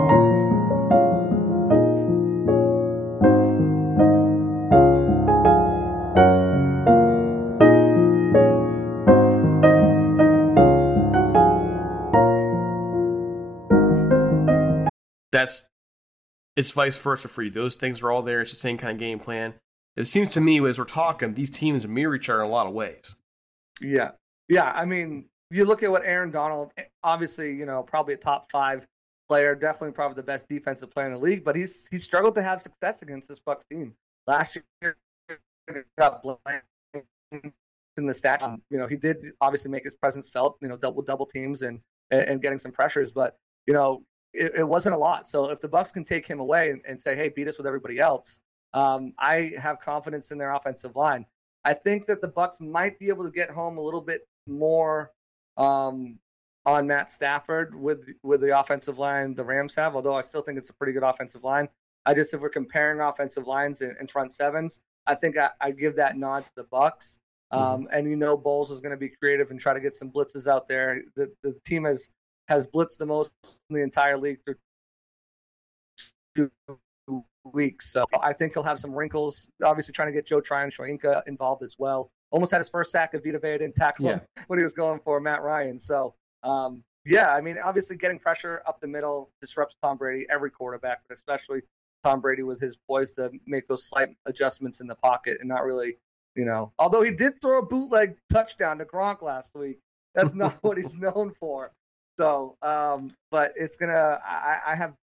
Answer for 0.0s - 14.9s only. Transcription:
Already playing: F#2 C#3 D#3 A#3 C#4 A#4 F5 F#5 G#5 A#5 C6
0.09 A#2 C#5 A#5
0.31 F3
0.51 G#3
0.70 C#4
0.90 G#3 F4 C#5 F5
1.11 F3
1.31 G#3
1.49 F4
1.70 A#2 D#4 G#4 D#5
2.08 F3
2.45 A#2 C#4 G#4 C#5
3.21 G#2 C4 D#4 F#4 C5
3.59 D#3
3.96 G#2 D#4 C5 D#5
4.71 C#2 F4 G#4 C#5 F5
5.08 G#2
5.27 G#4 G#5
5.44 F3 G#4 F5 G#5
6.15 F#2 F#4 A#4 C#5 F#5
6.53 C#3
6.86 A#3 F4 A#4 F5
7.60 A#2 D#4 G#4 D#5
7.96 F3
8.32 A#2 C#4 G#4 C#5
9.07 G#2 C4 D#4 F#4 C5
9.43 D#3
9.63 D#4 C5 D#5
9.82 G#2
10.19 D#4 D#5
10.56 C#2 F4 G#4 C#5 F5
10.96 G#2
11.14 F#4 F#5
11.35 F3 G#4 F5 G#5
12.13 A#2 A#4 C#5 F5 A#5
12.52 F3
12.93 F4
13.70 G#1 G#2 D#4 F#4 A#4
13.91 D#3
14.11 C4 C5
14.31 D#3
14.48 C4 D#5
14.70 D#3
14.86 G#5

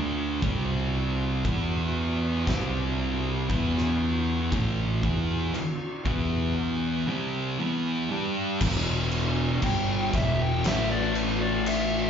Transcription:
Already playing: D2 D3 A3 D4
0.42 C2 C3 G3 C4, kick, crash
1.45 E2 E3 B3 E4, kick, crash
2.47 C2 C3 G3 C4, kick, snare, crash
3.49 E2 E3 B3 E4, kick, crash
3.77 snare
4.52 A1 A2 E3 A3, kick, crash
5.03 E2 E3 B3 E4, kick
5.54 muted fingered electric bass stroke, muted distorted electric guitar stroke, crash
6.05 E2 E3 B3 E4, kick
7.08 C3 G3 C4
7.60 E3 B3 E4
8.11 G3 D4 G4
8.61 E1 E2 B2 E3, kick, crash
9.12 crash
9.62 G1 G2 D3 G3 G5, kick, crash
10.13 E1 E2 B2 E3 E5, kick, snare, crash
10.41 G5
10.64 A1 A2 E3 A3 E5, snare, crash
10.91 D5
11.15 B4, crash
11.41 D5
11.66 E5, crash

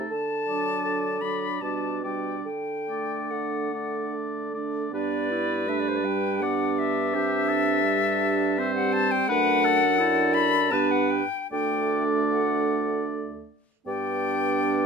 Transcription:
Already playing: A3 D#4 A4
0.10 D3 A5
0.48 F#3 D4 D5
0.85 D3
1.21 F#3 D4 D5 B5
1.61 B2 G3 D4 D5 A5
2.03 G3 D4 D5 G5
2.45 D3 G5
2.89 A3 D4 D5
3.30 D3 F#5
3.71 A3 D4 D5
4.13 D3
4.53 A3 D4 D5
4.92 G2 B3 D4 B4 D5
5.31 E4
5.66 A3 D4 E5
5.80 D5
5.88 C5
5.96 D5
6.03 G3 G5
6.42 B3 D5 F#5
6.79 E5
7.14 G2 C4 G4
7.49 A4
7.84 G3
8.58 C4 C5
8.75 F#5
8.93 A5
9.11 G5
9.28 F#2 A3 D4 B4 F#5
9.65 A4
9.98 D4 E4 A4
10.34 B5
10.71 G2 B3 D4 B4 A5
10.91 F#5
11.11 G5
11.51 D2 A3 D4 D5 G5
12.31 F#5
13.86 G2 B3 D4 D5 G5

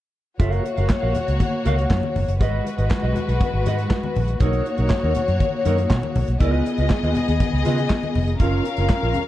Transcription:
0.39 F#1 A#3 F#4 A#4 C#5 F5, kick, closed hi-hat, muted conga, low conga
0.52 closed hi-hat
0.64 muted clean electric guitar stroke, closed hi-hat, muted conga
0.77 F#1 F#4 A#4 F5, closed hi-hat
0.89 muted clean electric guitar stroke, kick, snare, clap, muted conga
1.01 A#1 F#4 A#4 F5
1.14 muted clean electric guitar stroke, closed hi-hat, muted conga, high conga, low conga
1.27 C#2, muted clean electric guitar stroke, closed hi-hat
1.40 muted clean electric guitar stroke, kick, closed hi-hat, muted conga, high conga
1.53 muted clean electric guitar stroke
1.65 C#2 F#4 A#4 F5, closed hi-hat, high conga
1.78 muted clean electric guitar stroke, closed hi-hat
1.90 F#2, muted clean electric guitar stroke, kick, snare, clap, muted conga
2.03 muted clean electric guitar stroke, high conga
2.16 F#1, open hi-hat, high conga, low conga
2.28 F#1, muted clean electric guitar stroke, closed hi-hat
2.40 G#1 G#3 F#4 B4 D#5, kick, closed hi-hat, low conga
2.66 muted clean electric guitar stroke, closed hi-hat, muted conga
2.78 G#1 F#4 B4 D#5, closed hi-hat
2.90 muted clean electric guitar stroke, kick, snare, clap
3.02 B1 F#4 B4 D#5
3.15 muted clean electric guitar stroke, closed hi-hat, high conga, low conga
3.28 B1, muted clean electric guitar stroke, closed hi-hat
3.40 muted clean electric guitar stroke, kick, closed hi-hat, muted conga, high conga
3.53 G#1, muted clean electric guitar stroke
3.66 G#2 F#4 B4 D#5, closed hi-hat, muted conga, high conga
3.78 muted clean electric guitar stroke, closed hi-hat
3.90 muted clean electric guitar stroke, kick, snare, clap
4.03 muted clean electric guitar stroke, high conga
4.15 A#1, open hi-hat, muted conga, high conga, low conga
4.28 muted clean electric guitar stroke, closed hi-hat
4.40 B1 A#3 D#4 F#4 A#4 C#5, kick, closed hi-hat, low conga
4.53 closed hi-hat
4.65 muted clean electric guitar stroke, closed hi-hat, muted conga
4.78 B1 D#4 A#4 C#5, closed hi-hat
4.90 muted clean electric guitar stroke, kick, snare, clap
5.03 D#2 D#4 A#4 C#5
5.15 muted clean electric guitar stroke, closed hi-hat, muted conga, high conga, low conga
5.28 F#2, muted clean electric guitar stroke, closed hi-hat
5.40 muted clean electric guitar stroke, kick, closed hi-hat, muted conga, high conga
5.53 muted clean electric guitar stroke
5.65 F#2 D#4 A#4 C#5, closed hi-hat, muted conga, high conga
5.78 muted clean electric guitar stroke, closed hi-hat
5.90 B2, muted clean electric guitar stroke, kick, snare, clap, muted conga
6.03 muted clean electric guitar stroke, high conga
6.15 B1, open hi-hat, muted conga, high conga, low conga
6.28 B1, muted clean electric guitar stroke, closed hi-hat
6.40 C#2 B3 F4 G#4 B4 D#5, kick, closed hi-hat, low conga
6.66 muted clean electric guitar stroke, closed hi-hat, muted conga
6.78 C#2 F4 B4 D#5, closed hi-hat
6.90 kick, snare, clap, muted conga
7.02 D#2 F4 B4 D#5, closed hi-hat
7.15 muted clean electric guitar stroke, closed hi-hat, high conga, low conga
7.28 D#2, muted clean electric guitar stroke, closed hi-hat
7.40 muted clean electric guitar stroke, kick, closed hi-hat, muted conga, high conga
7.53 C#2, muted clean electric guitar stroke
7.65 C#3 F4 B4 D#5, closed hi-hat, muted conga, high conga
7.78 muted clean electric guitar stroke, closed hi-hat
7.90 muted clean electric guitar stroke, kick, snare, clap, muted conga
8.03 muted clean electric guitar stroke, closed hi-hat, high conga
8.15 F1, open hi-hat, high conga, low conga
8.27 muted clean electric guitar stroke, closed hi-hat
8.40 F#1 C#4 F4 A#4 F5, kick, closed hi-hat, muted conga, low conga
8.65 muted clean electric guitar stroke, closed hi-hat, muted conga
8.77 F#1 C#4 F4 A#4, closed hi-hat
8.89 muted clean electric guitar stroke, kick, snare, clap
9.02 A#1 C#4 F4 A#4
9.14 muted clean electric guitar stroke, closed hi-hat, high conga, low conga

